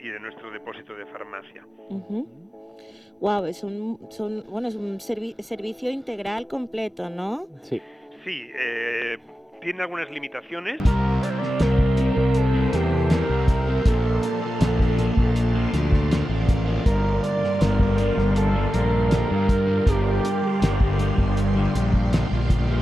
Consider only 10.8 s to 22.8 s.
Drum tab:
HH |x-x-x-x-x-x-x-x-|x-x-x-x-x-x-x-x-|x-x-x-x-x-x-x-x-|x-x-x-x-x-x-x-x-|
SD |---oo-----o-o---|----oo----ooo---|---oo--o----o---|----o-------o---|
BD |o----o--------o-|o----o-o---o--o-|o----o--------o-|o----o-o---o--o-|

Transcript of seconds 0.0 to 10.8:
y de nuestro depósito de farmacia. Wow, es un, bueno, es un servicio integral completo, ¿no? Sí. Sí, eh, tiene algunas limitaciones,